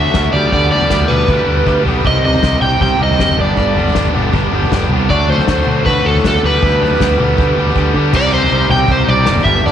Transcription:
Already playing: fingered electric bass D2, overdriven electric guitar D3 F#3 A3 E5
0.00 overdriven electric guitar D4 F#4
0.05 floor tom
0.14 fingered electric bass D2, overdriven electric guitar D3 F#3 A3 D4 F#4, kick, snare
0.24 floor tom
0.33 fingered electric bass D2, overdriven electric guitar D3 G3 B3 G4 D5, floor tom
0.52 fingered electric bass D2, overdriven electric guitar D3 G3 B3 G4 D5, kick, floor tom
0.71 overdriven electric guitar D3 G3 B3 G4 D5, floor tom
0.81 floor tom
0.89 fingered electric bass D2, overdriven electric guitar D3 G3 B3 G4, kick, snare
1.00 floor tom
1.08 fingered electric bass D2, overdriven electric guitar D3 G3 B3 G4 B4, mid tom
1.28 fingered electric bass D2, overdriven electric guitar D3 G3 B3 G4, kick, floor tom
1.46 fingered electric bass D2, overdriven electric guitar D3 G3 B3 G4
1.57 floor tom
1.66 fingered electric bass D2, overdriven electric guitar D3 G3 B3 G4, kick
1.83 fingered electric bass B1, floor tom
1.87 overdriven electric guitar D3 G3 B3 G4
2.04 fingered electric bass C2, overdriven electric guitar C3 G3 C4 D#4 G4 D#5, kick, floor tom
2.24 overdriven electric guitar C3 G3 C4 D#4 G4 D#5, floor tom
2.34 floor tom
2.42 fingered electric bass C2, overdriven electric guitar C3 G3 C4 D#4 G4, kick, snare
2.52 floor tom
2.61 fingered electric bass C2, overdriven electric guitar C3 G3 G5, mid tom
2.65 overdriven electric guitar C4 D#4 G4
2.80 fingered electric bass C2, overdriven electric guitar C3 G3 C4 D#4 G4 G5, kick, floor tom
2.99 fingered electric bass C2, overdriven electric guitar C3 G3 C4 D#4 G4
3.03 overdriven electric guitar D#5
3.10 floor tom
3.19 fingered electric bass F#1, overdriven electric guitar C3 G3 C4 D#4 G4 D#5, kick, snare
3.29 floor tom
3.37 fingered electric bass G1, overdriven electric guitar G2 D3 G3 B3 D4 G4 D5, floor tom
3.56 fingered electric bass G1, overdriven electric guitar G2 D3 G3 B3 D4 G4, kick, floor tom
3.74 overdriven electric guitar G2 D3 G3 B3 D4 G4, floor tom
3.86 floor tom
3.93 fingered electric bass G1, overdriven electric guitar G2 D3 G3 B3 D4 G4, kick, snare
4.05 floor tom
4.12 fingered electric bass G1, overdriven electric guitar G2 D3 G3 B3 D4 G4, mid tom
4.31 fingered electric bass G1, overdriven electric guitar G2 D3 G3 B3 D4 G4, kick, floor tom
4.51 fingered electric bass G1, overdriven electric guitar G2 D3 G3 B3 D4 G4
4.62 floor tom
4.71 fingered electric bass G1, overdriven electric guitar G2 D3 G3 B3 D4 G4, kick, snare
4.81 floor tom
4.89 fingered electric bass C2, overdriven electric guitar G2 D3 G3 B3 D4, floor tom
4.93 overdriven electric guitar G4
5.09 fingered electric bass D2, overdriven electric guitar D3 F#3 A3 D4 F#4 D5, kick, floor tom
5.28 overdriven electric guitar D3 F#3 A3 D4 F#4 C5, floor tom
5.38 floor tom
5.47 fingered electric bass D2, overdriven electric guitar D3 F#3 A3 D4 F#4, kick, snare
5.58 floor tom
5.67 fingered electric bass D2, overdriven electric guitar D3 F#3 A3 D4 F#4, mid tom
5.86 fingered electric bass D2, overdriven electric guitar D3 F#3 A3 D4 F#4 B4, kick, floor tom
6.05 fingered electric bass D2, overdriven electric guitar D3 F#3 A3 D4 F#4 A4
6.15 floor tom
6.24 fingered electric bass D2, overdriven electric guitar D3 F#3 A3 D4 F#4, kick, snare
6.28 overdriven electric guitar A4
6.34 floor tom
6.43 fingered electric bass D2, overdriven electric guitar D3 G3 B3 G4 B4, floor tom
6.61 fingered electric bass D2, overdriven electric guitar D3 G3 B3 G4, kick, floor tom
6.80 overdriven electric guitar D3 G3 B3 G4, floor tom
6.91 floor tom
7.00 fingered electric bass D2, overdriven electric guitar D3 G3 B3 G4, kick, snare
7.10 floor tom
7.19 fingered electric bass D2, overdriven electric guitar D3 G3 B3 G4, mid tom
7.37 fingered electric bass D2, overdriven electric guitar D3 G3 B3 G4, kick, floor tom
7.57 fingered electric bass D2, overdriven electric guitar D3 G3 B3 G4
7.67 floor tom
7.75 fingered electric bass D2, overdriven electric guitar D3 G3 B3 G4, kick
7.94 fingered electric bass D3, overdriven electric guitar D3 G3 B3 G4, kick
8.13 fingered electric bass C2, overdriven electric guitar C3 G3 C4 D#4 G4 D5, kick, floor tom, crash
8.32 overdriven electric guitar C3 G3 C4 D#4 G4 C5
8.41 floor tom
8.51 fingered electric bass C2, overdriven electric guitar C3 G3 C4 D#4 G4
8.69 fingered electric bass C2, overdriven electric guitar C3 G3 C4 D#4 G4 G5, floor tom, mid tom
8.88 fingered electric bass C2, overdriven electric guitar C3 G3 C4 D#4 G4 C5, kick, floor tom
9.07 fingered electric bass C2, overdriven electric guitar C3 G3 C4 D#4 G4 D5, mid tom
9.25 fingered electric bass F#1, overdriven electric guitar C3 G3 C4 D#4 G4, snare
9.36 floor tom
9.44 fingered electric bass G1, overdriven electric guitar G2 D3 G3 B3 D4 G4 E5, kick, floor tom
9.63 fingered electric bass G1, overdriven electric guitar G2 D3 G3 B3 D4 G4 D5, floor tom

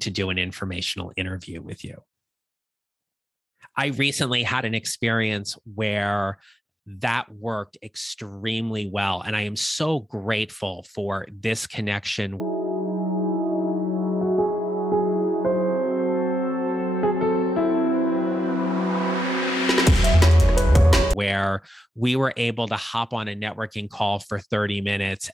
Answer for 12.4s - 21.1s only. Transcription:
Already playing: analog synth pad F#3 D#4 E4 G#4
14.21 grand piano F#4
14.38 grand piano G#4
14.92 grand piano G#4
15.45 grand piano C5
15.64 analog synth pad C4 A4
17.03 grand piano G#4, riser
17.21 grand piano A4
17.56 grand piano E4
17.75 analog synth pad B4
19.69 snare
19.78 snare
19.87 sub bass E1, analog synth pad F#3 D#4 G#4, kick, closed hi-hat, crash
19.96 closed hi-hat
20.03 grand piano E5, closed hi-hat
20.13 sub bass E2
20.21 grand piano C#5, snare, closed hi-hat
20.31 closed hi-hat
20.40 sub bass E1, closed hi-hat
20.49 cross-stick
20.56 grand piano B4, closed hi-hat
20.66 sub bass E2
20.74 grand piano C#5, kick, closed hi-hat
20.93 sub bass E1, snare, closed hi-hat

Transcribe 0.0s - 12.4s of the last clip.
to do an informational interview with you. I recently had an experience where that worked extremely well. And I am so grateful for this connection